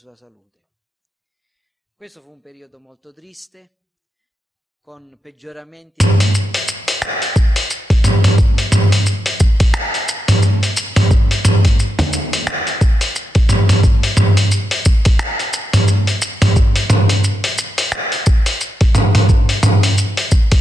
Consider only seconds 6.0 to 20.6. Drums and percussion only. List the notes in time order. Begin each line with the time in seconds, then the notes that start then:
6.00 mid tom, shaker
6.20 open hi-hat, shaker
6.35 shaker
6.54 open hi-hat, shaker
6.68 shaker
6.88 open hi-hat, shaker
7.02 finger snap, shaker
7.22 open hi-hat, shaker
7.36 kick, shaker
7.56 open hi-hat, shaker
7.70 shaker
7.90 kick, open hi-hat, shaker
8.04 mid tom, shaker
8.24 mid tom, open hi-hat, shaker
8.38 kick, shaker
8.58 open hi-hat, shaker
8.72 mid tom, shaker
8.92 open hi-hat, shaker
9.06 shaker
9.26 open hi-hat, shaker
9.40 kick, shaker
9.60 kick, open hi-hat, shaker
9.74 finger snap, shaker
9.94 open hi-hat, shaker
10.08 shaker
10.28 mid tom, open hi-hat, shaker
10.43 shaker
10.63 open hi-hat, shaker
10.77 shaker
10.96 mid tom, open hi-hat, shaker
11.11 kick, shaker
11.31 open hi-hat, shaker
11.45 mid tom, shaker
11.65 kick, open hi-hat, shaker
11.79 shaker
11.99 open hi-hat, frame drum, shaker
12.13 shaker
12.33 open hi-hat, shaker
12.47 finger snap, shaker
12.67 open hi-hat, shaker
12.81 kick, shaker
13.01 open hi-hat, shaker
13.16 shaker
13.35 kick, open hi-hat, shaker
13.49 mid tom, shaker
13.69 mid tom, open hi-hat, shaker
13.84 kick, shaker
14.03 open hi-hat, shaker
14.17 mid tom, shaker
14.37 open hi-hat, shaker
14.52 shaker
14.71 open hi-hat, shaker
14.85 kick, shaker
15.05 kick, open hi-hat, shaker
15.19 finger snap, shaker
15.39 open hi-hat, shaker
15.53 shaker
15.73 mid tom, open hi-hat, shaker
15.88 shaker
16.07 open hi-hat, shaker
16.22 shaker
16.42 mid tom, open hi-hat, shaker
16.56 kick, shaker
16.76 open hi-hat, shaker
16.90 mid tom, shaker
17.09 open hi-hat, shaker
17.24 shaker
17.44 open hi-hat, shaker
17.58 shaker
17.78 open hi-hat, shaker
17.92 finger snap, shaker
18.12 open hi-hat, shaker
18.26 kick, shaker
18.46 open hi-hat, shaker
18.61 shaker
18.81 kick, open hi-hat, shaker
18.95 mid tom, shaker
19.15 mid tom, open hi-hat, shaker
19.29 kick, shaker
19.49 open hi-hat, shaker
19.63 mid tom, shaker
19.83 open hi-hat, shaker
19.98 shaker
20.17 open hi-hat, shaker
20.32 kick, shaker
20.52 kick, open hi-hat, shaker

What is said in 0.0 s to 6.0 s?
sua salute. Questo fu un periodo molto triste, con peggioramenti